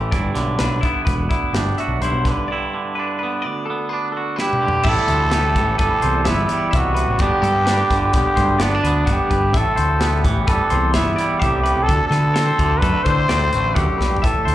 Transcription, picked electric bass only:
0, 0, Header, 1, 2, 480
1, 0, Start_track
1, 0, Key_signature, 1, "major"
1, 0, Tempo, 470219
1, 136, Time_signature, 5, 2, 24, 8
1, 14851, End_track
2, 0, Start_track
2, 0, Title_t, "Picked electric bass"
2, 0, Program_c, 0, 34
2, 0, Note_on_c, 0, 33, 78
2, 125, Note_on_c, 0, 31, 88
2, 140, Note_off_c, 0, 33, 0
2, 328, Note_off_c, 0, 31, 0
2, 362, Note_on_c, 0, 35, 75
2, 567, Note_off_c, 0, 35, 0
2, 617, Note_on_c, 0, 35, 77
2, 816, Note_off_c, 0, 35, 0
2, 1089, Note_on_c, 0, 28, 92
2, 1292, Note_off_c, 0, 28, 0
2, 1561, Note_on_c, 0, 31, 86
2, 1768, Note_off_c, 0, 31, 0
2, 1918, Note_on_c, 0, 35, 67
2, 2028, Note_off_c, 0, 35, 0
2, 2050, Note_on_c, 0, 35, 90
2, 2152, Note_off_c, 0, 35, 0
2, 2159, Note_on_c, 0, 35, 69
2, 2368, Note_off_c, 0, 35, 0
2, 4949, Note_on_c, 0, 33, 101
2, 5048, Note_off_c, 0, 33, 0
2, 5181, Note_on_c, 0, 38, 81
2, 5666, Note_on_c, 0, 33, 89
2, 5681, Note_off_c, 0, 38, 0
2, 5865, Note_off_c, 0, 33, 0
2, 5913, Note_on_c, 0, 31, 89
2, 6010, Note_off_c, 0, 31, 0
2, 6158, Note_on_c, 0, 36, 83
2, 6395, Note_on_c, 0, 31, 95
2, 6410, Note_off_c, 0, 36, 0
2, 6590, Note_off_c, 0, 31, 0
2, 6874, Note_on_c, 0, 36, 92
2, 7168, Note_off_c, 0, 36, 0
2, 7222, Note_on_c, 0, 33, 74
2, 7323, Note_off_c, 0, 33, 0
2, 7349, Note_on_c, 0, 31, 103
2, 7447, Note_off_c, 0, 31, 0
2, 7579, Note_on_c, 0, 43, 95
2, 7977, Note_off_c, 0, 43, 0
2, 8066, Note_on_c, 0, 31, 96
2, 8263, Note_off_c, 0, 31, 0
2, 8303, Note_on_c, 0, 35, 82
2, 8403, Note_off_c, 0, 35, 0
2, 8543, Note_on_c, 0, 43, 79
2, 8741, Note_off_c, 0, 43, 0
2, 8774, Note_on_c, 0, 31, 90
2, 8976, Note_off_c, 0, 31, 0
2, 9021, Note_on_c, 0, 38, 75
2, 9220, Note_off_c, 0, 38, 0
2, 9261, Note_on_c, 0, 31, 92
2, 9361, Note_off_c, 0, 31, 0
2, 9503, Note_on_c, 0, 31, 84
2, 9734, Note_off_c, 0, 31, 0
2, 9734, Note_on_c, 0, 33, 104
2, 9836, Note_off_c, 0, 33, 0
2, 9985, Note_on_c, 0, 38, 83
2, 10454, Note_on_c, 0, 33, 91
2, 10469, Note_off_c, 0, 38, 0
2, 10655, Note_off_c, 0, 33, 0
2, 10696, Note_on_c, 0, 31, 92
2, 10797, Note_off_c, 0, 31, 0
2, 10940, Note_on_c, 0, 36, 86
2, 11182, Note_on_c, 0, 31, 93
2, 11197, Note_off_c, 0, 36, 0
2, 11379, Note_off_c, 0, 31, 0
2, 11659, Note_on_c, 0, 36, 89
2, 11956, Note_off_c, 0, 36, 0
2, 12008, Note_on_c, 0, 36, 80
2, 12112, Note_off_c, 0, 36, 0
2, 12127, Note_on_c, 0, 38, 102
2, 12231, Note_off_c, 0, 38, 0
2, 12358, Note_on_c, 0, 50, 93
2, 12762, Note_off_c, 0, 50, 0
2, 12850, Note_on_c, 0, 38, 89
2, 13052, Note_off_c, 0, 38, 0
2, 13090, Note_on_c, 0, 42, 90
2, 13192, Note_off_c, 0, 42, 0
2, 13327, Note_on_c, 0, 50, 80
2, 13530, Note_off_c, 0, 50, 0
2, 13566, Note_on_c, 0, 38, 91
2, 13769, Note_off_c, 0, 38, 0
2, 13817, Note_on_c, 0, 33, 76
2, 14015, Note_off_c, 0, 33, 0
2, 14044, Note_on_c, 0, 38, 89
2, 14149, Note_off_c, 0, 38, 0
2, 14296, Note_on_c, 0, 35, 79
2, 14536, Note_off_c, 0, 35, 0
2, 14536, Note_on_c, 0, 33, 89
2, 14636, Note_off_c, 0, 33, 0
2, 14766, Note_on_c, 0, 38, 81
2, 14851, Note_off_c, 0, 38, 0
2, 14851, End_track
0, 0, End_of_file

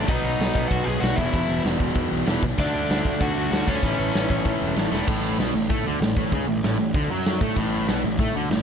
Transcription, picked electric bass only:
0, 0, Header, 1, 2, 480
1, 0, Start_track
1, 0, Key_signature, 3, "major"
1, 0, Tempo, 311365
1, 140, Time_signature, 4, 2, 24, 8
1, 13289, End_track
2, 0, Start_track
2, 0, Title_t, "Picked electric bass"
2, 0, Program_c, 0, 34
2, 127, Note_on_c, 0, 35, 104
2, 280, Note_off_c, 0, 35, 0
2, 368, Note_on_c, 0, 35, 95
2, 521, Note_off_c, 0, 35, 0
2, 607, Note_on_c, 0, 35, 90
2, 760, Note_off_c, 0, 35, 0
2, 853, Note_on_c, 0, 35, 100
2, 1004, Note_off_c, 0, 35, 0
2, 1090, Note_on_c, 0, 35, 87
2, 1243, Note_off_c, 0, 35, 0
2, 1336, Note_on_c, 0, 35, 93
2, 1487, Note_off_c, 0, 35, 0
2, 1577, Note_on_c, 0, 35, 99
2, 1728, Note_off_c, 0, 35, 0
2, 1814, Note_on_c, 0, 28, 92
2, 1966, Note_off_c, 0, 28, 0
2, 2060, Note_on_c, 0, 28, 111
2, 2210, Note_off_c, 0, 28, 0
2, 2304, Note_on_c, 0, 28, 103
2, 2453, Note_off_c, 0, 28, 0
2, 2544, Note_on_c, 0, 28, 84
2, 2693, Note_off_c, 0, 28, 0
2, 2778, Note_on_c, 0, 28, 94
2, 2929, Note_off_c, 0, 28, 0
2, 3020, Note_on_c, 0, 40, 94
2, 3170, Note_off_c, 0, 40, 0
2, 3267, Note_on_c, 0, 35, 86
2, 3415, Note_off_c, 0, 35, 0
2, 3512, Note_on_c, 0, 28, 94
2, 3659, Note_off_c, 0, 28, 0
2, 3743, Note_on_c, 0, 35, 85
2, 3893, Note_off_c, 0, 35, 0
2, 3983, Note_on_c, 0, 38, 108
2, 4133, Note_off_c, 0, 38, 0
2, 4230, Note_on_c, 0, 38, 96
2, 4377, Note_off_c, 0, 38, 0
2, 4472, Note_on_c, 0, 38, 95
2, 4619, Note_off_c, 0, 38, 0
2, 4707, Note_on_c, 0, 38, 103
2, 4856, Note_off_c, 0, 38, 0
2, 4950, Note_on_c, 0, 38, 101
2, 5098, Note_off_c, 0, 38, 0
2, 5191, Note_on_c, 0, 38, 83
2, 5339, Note_off_c, 0, 38, 0
2, 5430, Note_on_c, 0, 38, 96
2, 5578, Note_off_c, 0, 38, 0
2, 5665, Note_on_c, 0, 38, 90
2, 5814, Note_off_c, 0, 38, 0
2, 5900, Note_on_c, 0, 33, 109
2, 6051, Note_off_c, 0, 33, 0
2, 6162, Note_on_c, 0, 33, 104
2, 6306, Note_off_c, 0, 33, 0
2, 6400, Note_on_c, 0, 33, 87
2, 6545, Note_off_c, 0, 33, 0
2, 6632, Note_on_c, 0, 33, 90
2, 6779, Note_off_c, 0, 33, 0
2, 6872, Note_on_c, 0, 45, 103
2, 7019, Note_off_c, 0, 45, 0
2, 7117, Note_on_c, 0, 28, 85
2, 7263, Note_off_c, 0, 28, 0
2, 7343, Note_on_c, 0, 33, 91
2, 7493, Note_off_c, 0, 33, 0
2, 7586, Note_on_c, 0, 28, 83
2, 7735, Note_off_c, 0, 28, 0
2, 7829, Note_on_c, 0, 33, 95
2, 8274, Note_off_c, 0, 33, 0
2, 8295, Note_on_c, 0, 35, 89
2, 8524, Note_off_c, 0, 35, 0
2, 8537, Note_on_c, 0, 33, 82
2, 8765, Note_off_c, 0, 33, 0
2, 8794, Note_on_c, 0, 45, 98
2, 9013, Note_off_c, 0, 45, 0
2, 9037, Note_on_c, 0, 38, 92
2, 9255, Note_off_c, 0, 38, 0
2, 9268, Note_on_c, 0, 33, 92
2, 9490, Note_off_c, 0, 33, 0
2, 9507, Note_on_c, 0, 33, 89
2, 9730, Note_off_c, 0, 33, 0
2, 9752, Note_on_c, 0, 37, 106
2, 9972, Note_off_c, 0, 37, 0
2, 9982, Note_on_c, 0, 33, 90
2, 10207, Note_off_c, 0, 33, 0
2, 10233, Note_on_c, 0, 33, 89
2, 10453, Note_off_c, 0, 33, 0
2, 10473, Note_on_c, 0, 33, 86
2, 10693, Note_off_c, 0, 33, 0
2, 10703, Note_on_c, 0, 38, 99
2, 10927, Note_off_c, 0, 38, 0
2, 10954, Note_on_c, 0, 42, 96
2, 11396, Note_off_c, 0, 42, 0
2, 11423, Note_on_c, 0, 45, 90
2, 11647, Note_off_c, 0, 45, 0
2, 11665, Note_on_c, 0, 33, 103
2, 12111, Note_off_c, 0, 33, 0
2, 12161, Note_on_c, 0, 35, 93
2, 12376, Note_off_c, 0, 35, 0
2, 12395, Note_on_c, 0, 33, 85
2, 12613, Note_off_c, 0, 33, 0
2, 12624, Note_on_c, 0, 45, 101
2, 12847, Note_off_c, 0, 45, 0
2, 12868, Note_on_c, 0, 38, 93
2, 13089, Note_off_c, 0, 38, 0
2, 13111, Note_on_c, 0, 33, 88
2, 13289, Note_off_c, 0, 33, 0
2, 13289, End_track
0, 0, End_of_file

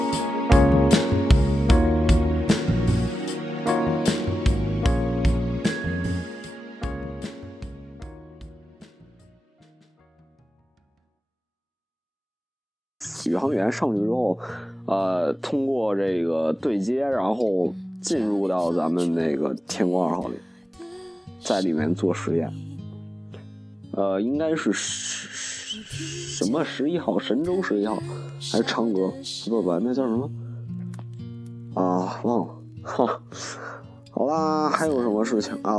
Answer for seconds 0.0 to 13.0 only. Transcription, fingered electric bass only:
0, 0, Header, 1, 3, 480
1, 0, Start_track
1, 0, Tempo, 788851
1, 1034, Time_signature, 4, 2, 24, 8
1, 7912, End_track
2, 0, Start_track
2, 0, Title_t, "Fingered electric bass"
2, 0, Program_c, 0, 33
2, 317, Note_on_c, 0, 37, 90
2, 528, Note_off_c, 0, 37, 0
2, 796, Note_on_c, 0, 37, 90
2, 1035, Note_off_c, 0, 37, 0
2, 1035, Note_on_c, 0, 39, 93
2, 1460, Note_off_c, 0, 39, 0
2, 1639, Note_on_c, 0, 34, 86
2, 1850, Note_off_c, 0, 34, 0
2, 2716, Note_on_c, 0, 32, 99
2, 2928, Note_off_c, 0, 32, 0
2, 2957, Note_on_c, 0, 34, 97
2, 3381, Note_off_c, 0, 34, 0
2, 3560, Note_on_c, 0, 41, 89
2, 3770, Note_off_c, 0, 41, 0
2, 4160, Note_on_c, 0, 37, 91
2, 4370, Note_off_c, 0, 37, 0
2, 4640, Note_on_c, 0, 37, 97
2, 4850, Note_off_c, 0, 37, 0
2, 4881, Note_on_c, 0, 39, 100
2, 5304, Note_off_c, 0, 39, 0
2, 5482, Note_on_c, 0, 34, 91
2, 5692, Note_off_c, 0, 34, 0
2, 5843, Note_on_c, 0, 51, 102
2, 6052, Note_off_c, 0, 51, 0
2, 6079, Note_on_c, 0, 39, 84
2, 6290, Note_off_c, 0, 39, 0
2, 6320, Note_on_c, 0, 39, 87
2, 6531, Note_off_c, 0, 39, 0
2, 6556, Note_on_c, 0, 37, 79
2, 6662, Note_off_c, 0, 37, 0
2, 7912, End_track
3, 0, Start_track
3, 0, Title_t, "Muted fingered electric bass strokes"
3, 1521, Note_on_c, 9, 29, 48
3, 1581, Note_off_c, 9, 29, 0
3, 3441, Note_on_c, 9, 29, 42
3, 3501, Note_off_c, 9, 29, 0
3, 5363, Note_on_c, 9, 29, 42
3, 5424, Note_off_c, 9, 29, 0
3, 7912, End_track
0, 0, End_of_file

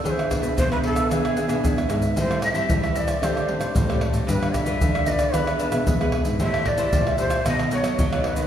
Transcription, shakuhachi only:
0, 0, Header, 1, 2, 480
1, 0, Start_track
1, 0, Key_signature, 0, "minor"
1, 0, Tempo, 529568
1, 44, Time_signature, 4, 2, 24, 8
1, 7675, End_track
2, 0, Start_track
2, 0, Title_t, "Shakuhachi"
2, 0, Program_c, 0, 77
2, 43, Note_on_c, 0, 73, 75
2, 86, Note_on_c, 0, 72, 82
2, 95, Note_off_c, 0, 73, 0
2, 266, Note_off_c, 0, 72, 0
2, 519, Note_on_c, 0, 72, 96
2, 632, Note_off_c, 0, 72, 0
2, 649, Note_on_c, 0, 71, 96
2, 701, Note_off_c, 0, 71, 0
2, 755, Note_on_c, 0, 69, 92
2, 1002, Note_on_c, 0, 68, 82
2, 1015, Note_off_c, 0, 69, 0
2, 1722, Note_off_c, 0, 68, 0
2, 1968, Note_on_c, 0, 72, 93
2, 2186, Note_off_c, 0, 72, 0
2, 2191, Note_on_c, 0, 76, 96
2, 2682, Note_on_c, 0, 74, 90
2, 2696, Note_off_c, 0, 76, 0
2, 2929, Note_on_c, 0, 72, 84
2, 2943, Note_off_c, 0, 74, 0
2, 3645, Note_off_c, 0, 72, 0
2, 3884, Note_on_c, 0, 71, 89
2, 4120, Note_on_c, 0, 76, 99
2, 4134, Note_off_c, 0, 71, 0
2, 4591, Note_on_c, 0, 75, 83
2, 4605, Note_off_c, 0, 76, 0
2, 4631, Note_on_c, 0, 74, 90
2, 4640, Note_off_c, 0, 75, 0
2, 4839, Note_on_c, 0, 71, 84
2, 4853, Note_off_c, 0, 74, 0
2, 5560, Note_off_c, 0, 71, 0
2, 5806, Note_on_c, 0, 76, 101
2, 6042, Note_on_c, 0, 74, 100
2, 6055, Note_off_c, 0, 76, 0
2, 6513, Note_off_c, 0, 74, 0
2, 6519, Note_on_c, 0, 72, 101
2, 6743, Note_off_c, 0, 72, 0
2, 6766, Note_on_c, 0, 75, 103
2, 6987, Note_off_c, 0, 75, 0
2, 7003, Note_on_c, 0, 73, 88
2, 7478, Note_on_c, 0, 71, 81
2, 7491, Note_off_c, 0, 73, 0
2, 7675, Note_off_c, 0, 71, 0
2, 7675, End_track
0, 0, End_of_file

